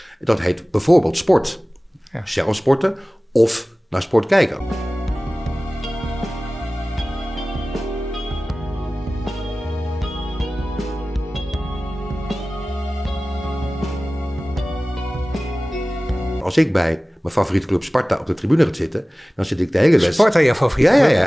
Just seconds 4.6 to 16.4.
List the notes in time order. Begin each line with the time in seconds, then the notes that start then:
Already playing: B1 B2 F#3 B3 D4 F#4 G#4 B4 C#5 F#5 C#6
4.69 B3 D4 F#4 C#5 F5, snare
5.07 D#1 A#2 D#3 A#3 C#4 D#4 F#4 D#5 F5 G5, kick
5.15 G4
5.27 floor tom
5.46 D#3, floor tom
5.84 A#3 A#4
6.03 D#1, floor tom
6.22 A#3 C#4 D#4 G4, snare
6.60 A#1
6.97 D#1 A#3 C#4 D#4 G#4 G5, kick, floor tom
7.35 A#3 C#4 D#4 F4 G4
7.55 floor tom
7.73 A#3 C#4 D#4 F4, snare
8.14 G#4
8.31 floor tom
8.49 G#1 G#2 D#3 B3 D#4 F#4 G#4 D#5 G#5, kick, floor tom
8.88 B3
9.07 G#1, floor tom
9.25 B3 D#4 F#4 G#4 A#4, snare
9.64 D#2
10.01 G#1 F#3 B3 D#4 F#4 G#4 A#4, kick, floor tom
10.39 B3 D#4 F#4 G#4 B4, kick
10.58 floor tom
10.77 B3 D#4 F#4 G#4, snare
11.02 A#4
11.16 kick
11.34 C#5, floor tom
11.53 F#1 F#2 C#3 G#3 C#4 F#4 G#4 F5 C#6, kick, floor tom
11.92 C#4
12.10 F#1, floor tom
12.29 G#3 C#4 F#4 G#4 D#5, snare
12.67 C#2
13.05 F#3 G#3 C#4 F#4 G#4 C#5, kick, floor tom
13.42 C#2 G#3 C#4 F#4 G#4
13.62 floor tom
13.81 G#3 C#4 F#4 A#4, snare
14.38 floor tom
14.56 B1 B2 F#3 B3 D4 F#4 B4 D5 F#5, kick, floor tom
14.96 D4 B4
15.14 B1, floor tom
15.32 B3 C#4 D4 F#4 G#4 F5, snare
15.71 F#1 F#4
16.09 B1 F#3 B3 C#4 D4 F#4, kick, floor tom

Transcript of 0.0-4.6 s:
Dat heet bijvoorbeeld sport. Ja. Zelf sporten of naar sport kijken.